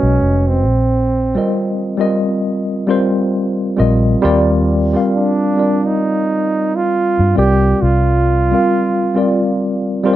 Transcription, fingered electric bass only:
0, 0, Header, 1, 2, 480
1, 0, Start_track
1, 0, Tempo, 895522
1, 343, Time_signature, 4, 2, 24, 8
1, 5445, End_track
2, 0, Start_track
2, 0, Title_t, "Fingered electric bass"
2, 0, Program_c, 0, 33
2, 16, Note_on_c, 0, 35, 80
2, 89, Note_off_c, 0, 35, 0
2, 115, Note_on_c, 0, 29, 68
2, 354, Note_off_c, 0, 29, 0
2, 354, Note_on_c, 0, 34, 81
2, 729, Note_off_c, 0, 34, 0
2, 2036, Note_on_c, 0, 34, 75
2, 2220, Note_off_c, 0, 34, 0
2, 2275, Note_on_c, 0, 39, 83
2, 2650, Note_off_c, 0, 39, 0
2, 3856, Note_on_c, 0, 43, 74
2, 3929, Note_off_c, 0, 43, 0
2, 3955, Note_on_c, 0, 36, 79
2, 4140, Note_off_c, 0, 36, 0
2, 4194, Note_on_c, 0, 36, 86
2, 4569, Note_off_c, 0, 36, 0
2, 5445, End_track
0, 0, End_of_file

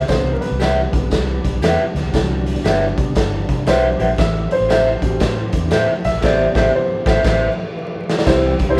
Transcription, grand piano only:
0, 0, Header, 1, 2, 480
1, 0, Start_track
1, 0, Key_signature, 0, "major"
1, 0, Tempo, 511073
1, 87, Time_signature, 4, 2, 24, 8
1, 8258, End_track
2, 0, Start_track
2, 0, Title_t, "Grand piano"
2, 0, Program_c, 0, 0
2, 78, Note_on_c, 0, 72, 90
2, 82, Note_on_c, 0, 50, 54
2, 88, Note_on_c, 0, 52, 49
2, 94, Note_on_c, 0, 59, 66
2, 308, Note_on_c, 0, 70, 64
2, 312, Note_off_c, 0, 72, 0
2, 385, Note_on_c, 0, 71, 83
2, 394, Note_off_c, 0, 70, 0
2, 443, Note_off_c, 0, 50, 0
2, 446, Note_off_c, 0, 52, 0
2, 449, Note_off_c, 0, 59, 0
2, 873, Note_on_c, 0, 52, 42
2, 874, Note_on_c, 0, 50, 43
2, 881, Note_on_c, 0, 59, 51
2, 1029, Note_off_c, 0, 52, 0
2, 1030, Note_off_c, 0, 50, 0
2, 1034, Note_off_c, 0, 59, 0
2, 1485, Note_off_c, 0, 71, 0
2, 2001, Note_on_c, 0, 50, 58
2, 2006, Note_on_c, 0, 52, 50
2, 2011, Note_on_c, 0, 47, 58
2, 2775, Note_off_c, 0, 50, 0
2, 2780, Note_off_c, 0, 52, 0
2, 2789, Note_on_c, 0, 50, 42
2, 2793, Note_on_c, 0, 59, 50
2, 2794, Note_on_c, 0, 52, 42
2, 2947, Note_off_c, 0, 50, 0
2, 2950, Note_off_c, 0, 52, 0
2, 2950, Note_off_c, 0, 59, 0
2, 3458, Note_on_c, 0, 72, 94
2, 3892, Note_off_c, 0, 47, 0
2, 3938, Note_on_c, 0, 76, 105
2, 3948, Note_off_c, 0, 72, 0
2, 4247, Note_on_c, 0, 72, 104
2, 4250, Note_off_c, 0, 76, 0
2, 4716, Note_on_c, 0, 48, 55
2, 4727, Note_on_c, 0, 55, 50
2, 4729, Note_on_c, 0, 47, 63
2, 4997, Note_off_c, 0, 48, 0
2, 5002, Note_off_c, 0, 55, 0
2, 5004, Note_off_c, 0, 47, 0
2, 5337, Note_off_c, 0, 72, 0
2, 5681, Note_on_c, 0, 76, 118
2, 5849, Note_on_c, 0, 48, 57
2, 5856, Note_off_c, 0, 76, 0
2, 5856, Note_on_c, 0, 55, 52
2, 5859, Note_on_c, 0, 59, 67
2, 5859, Note_on_c, 0, 74, 101
2, 6338, Note_on_c, 0, 72, 82
2, 6348, Note_off_c, 0, 74, 0
2, 6598, Note_off_c, 0, 48, 0
2, 6602, Note_off_c, 0, 55, 0
2, 6604, Note_off_c, 0, 59, 0
2, 6780, Note_off_c, 0, 72, 0
2, 7756, Note_on_c, 0, 55, 94
2, 7757, Note_on_c, 0, 60, 77
2, 7764, Note_on_c, 0, 64, 81
2, 7768, Note_on_c, 0, 72, 86
2, 7998, Note_off_c, 0, 55, 0
2, 7998, Note_off_c, 0, 60, 0
2, 8002, Note_off_c, 0, 64, 0
2, 8004, Note_off_c, 0, 72, 0
2, 8155, Note_on_c, 0, 60, 70
2, 8157, Note_on_c, 0, 55, 84
2, 8163, Note_on_c, 0, 64, 81
2, 8172, Note_on_c, 0, 72, 94
2, 8258, Note_off_c, 0, 55, 0
2, 8258, Note_off_c, 0, 60, 0
2, 8258, Note_off_c, 0, 64, 0
2, 8258, Note_off_c, 0, 72, 0
2, 8258, End_track
0, 0, End_of_file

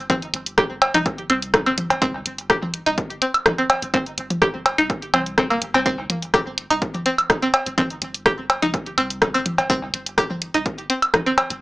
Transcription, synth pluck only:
0, 0, Header, 1, 2, 480
1, 0, Start_track
1, 0, Key_signature, -3, "minor"
1, 0, Tempo, 480000
1, 97, Time_signature, 4, 2, 24, 8
1, 11612, End_track
2, 0, Start_track
2, 0, Title_t, "Synth pluck"
2, 0, Program_c, 0, 84
2, 97, Note_on_c, 0, 60, 100
2, 133, Note_off_c, 0, 60, 0
2, 578, Note_on_c, 0, 67, 85
2, 638, Note_off_c, 0, 67, 0
2, 944, Note_on_c, 0, 63, 102
2, 976, Note_off_c, 0, 63, 0
2, 1298, Note_on_c, 0, 60, 80
2, 1334, Note_off_c, 0, 60, 0
2, 1664, Note_on_c, 0, 60, 78
2, 1718, Note_off_c, 0, 60, 0
2, 2017, Note_on_c, 0, 60, 102
2, 2053, Note_off_c, 0, 60, 0
2, 2498, Note_on_c, 0, 67, 86
2, 2558, Note_off_c, 0, 67, 0
2, 2863, Note_on_c, 0, 63, 102
2, 2896, Note_off_c, 0, 63, 0
2, 3217, Note_on_c, 0, 60, 75
2, 3253, Note_off_c, 0, 60, 0
2, 3583, Note_on_c, 0, 60, 78
2, 3638, Note_off_c, 0, 60, 0
2, 3937, Note_on_c, 0, 60, 104
2, 3973, Note_off_c, 0, 60, 0
2, 4416, Note_on_c, 0, 67, 87
2, 4477, Note_off_c, 0, 67, 0
2, 4783, Note_on_c, 0, 63, 102
2, 4816, Note_off_c, 0, 63, 0
2, 5137, Note_on_c, 0, 60, 76
2, 5197, Note_off_c, 0, 60, 0
2, 5378, Note_on_c, 0, 60, 83
2, 5438, Note_off_c, 0, 60, 0
2, 5504, Note_on_c, 0, 58, 79
2, 5585, Note_off_c, 0, 58, 0
2, 5744, Note_on_c, 0, 60, 81
2, 5798, Note_off_c, 0, 60, 0
2, 5858, Note_on_c, 0, 60, 101
2, 5894, Note_off_c, 0, 60, 0
2, 6338, Note_on_c, 0, 67, 85
2, 6398, Note_off_c, 0, 67, 0
2, 6704, Note_on_c, 0, 63, 102
2, 6736, Note_off_c, 0, 63, 0
2, 7058, Note_on_c, 0, 60, 80
2, 7094, Note_off_c, 0, 60, 0
2, 7424, Note_on_c, 0, 60, 80
2, 7478, Note_off_c, 0, 60, 0
2, 7777, Note_on_c, 0, 60, 103
2, 7813, Note_off_c, 0, 60, 0
2, 8257, Note_on_c, 0, 67, 86
2, 8317, Note_off_c, 0, 67, 0
2, 8624, Note_on_c, 0, 63, 102
2, 8656, Note_off_c, 0, 63, 0
2, 8977, Note_on_c, 0, 60, 78
2, 9013, Note_off_c, 0, 60, 0
2, 9345, Note_on_c, 0, 60, 77
2, 9398, Note_off_c, 0, 60, 0
2, 9697, Note_on_c, 0, 60, 102
2, 9733, Note_off_c, 0, 60, 0
2, 10178, Note_on_c, 0, 67, 85
2, 10238, Note_off_c, 0, 67, 0
2, 10545, Note_on_c, 0, 63, 98
2, 10577, Note_off_c, 0, 63, 0
2, 10897, Note_on_c, 0, 60, 77
2, 10933, Note_off_c, 0, 60, 0
2, 11264, Note_on_c, 0, 60, 80
2, 11318, Note_off_c, 0, 60, 0
2, 11612, End_track
0, 0, End_of_file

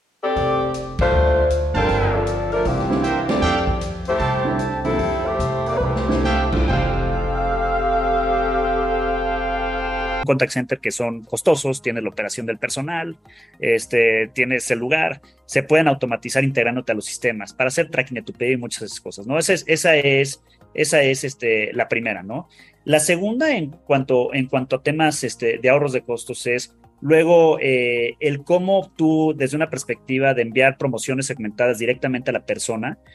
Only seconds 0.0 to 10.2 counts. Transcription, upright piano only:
0, 0, Header, 1, 2, 480
1, 0, Start_track
1, 0, Key_signature, -1, "major"
1, 0, Tempo, 382653
1, 452, Time_signature, 4, 2, 24, 8
1, 4773, Tempo, 397351
1, 6693, Tempo, 431344
1, 8133, Tempo, 451128
1, 11904, End_track
2, 0, Start_track
2, 0, Title_t, "Upright piano"
2, 0, Program_c, 0, 0
2, 2199, Note_on_c, 0, 50, 48
2, 2201, Note_on_c, 0, 55, 46
2, 2203, Note_on_c, 0, 60, 48
2, 2208, Note_on_c, 0, 65, 56
2, 2816, Note_off_c, 0, 50, 0
2, 2817, Note_off_c, 0, 55, 0
2, 2818, Note_off_c, 0, 60, 0
2, 2821, Note_off_c, 0, 65, 0
2, 3636, Note_on_c, 0, 55, 56
2, 3637, Note_on_c, 0, 50, 61
2, 3641, Note_on_c, 0, 60, 56
2, 3642, Note_on_c, 0, 64, 69
2, 3792, Note_off_c, 0, 50, 0
2, 3792, Note_off_c, 0, 55, 0
2, 3795, Note_off_c, 0, 60, 0
2, 3795, Note_off_c, 0, 64, 0
2, 4116, Note_on_c, 0, 50, 55
2, 4120, Note_on_c, 0, 55, 50
2, 4121, Note_on_c, 0, 60, 52
2, 4126, Note_on_c, 0, 64, 57
2, 4272, Note_off_c, 0, 50, 0
2, 4274, Note_off_c, 0, 55, 0
2, 4275, Note_off_c, 0, 60, 0
2, 4277, Note_off_c, 0, 64, 0
2, 5548, Note_on_c, 0, 50, 67
2, 5548, Note_on_c, 0, 55, 58
2, 5551, Note_on_c, 0, 60, 57
2, 5554, Note_on_c, 0, 64, 67
2, 5700, Note_off_c, 0, 50, 0
2, 5701, Note_off_c, 0, 55, 0
2, 5702, Note_off_c, 0, 60, 0
2, 5704, Note_off_c, 0, 64, 0
2, 6033, Note_on_c, 0, 48, 57
2, 6036, Note_on_c, 0, 53, 48
2, 6037, Note_on_c, 0, 58, 48
2, 6039, Note_on_c, 0, 62, 56
2, 6186, Note_off_c, 0, 48, 0
2, 6188, Note_off_c, 0, 53, 0
2, 6188, Note_off_c, 0, 58, 0
2, 6189, Note_off_c, 0, 62, 0
2, 7463, Note_on_c, 0, 50, 68
2, 7463, Note_on_c, 0, 60, 59
2, 7464, Note_on_c, 0, 55, 58
2, 7467, Note_on_c, 0, 64, 73
2, 7620, Note_off_c, 0, 50, 0
2, 7620, Note_off_c, 0, 60, 0
2, 7621, Note_off_c, 0, 55, 0
2, 7622, Note_off_c, 0, 64, 0
2, 7957, Note_on_c, 0, 52, 51
2, 7957, Note_on_c, 0, 57, 50
2, 7958, Note_on_c, 0, 43, 58
2, 7959, Note_on_c, 0, 62, 56
2, 7962, Note_on_c, 0, 65, 61
2, 8116, Note_off_c, 0, 57, 0
2, 8117, Note_off_c, 0, 43, 0
2, 8117, Note_off_c, 0, 52, 0
2, 8118, Note_off_c, 0, 62, 0
2, 8119, Note_off_c, 0, 65, 0
2, 8122, Note_on_c, 0, 41, 48
2, 8135, Note_on_c, 0, 48, 49
2, 8139, Note_on_c, 0, 52, 45
2, 8147, Note_on_c, 0, 57, 42
2, 8154, Note_on_c, 0, 67, 49
2, 11904, Note_off_c, 0, 41, 0
2, 11904, Note_off_c, 0, 48, 0
2, 11904, Note_off_c, 0, 52, 0
2, 11904, Note_off_c, 0, 57, 0
2, 11904, Note_off_c, 0, 67, 0
2, 11904, End_track
0, 0, End_of_file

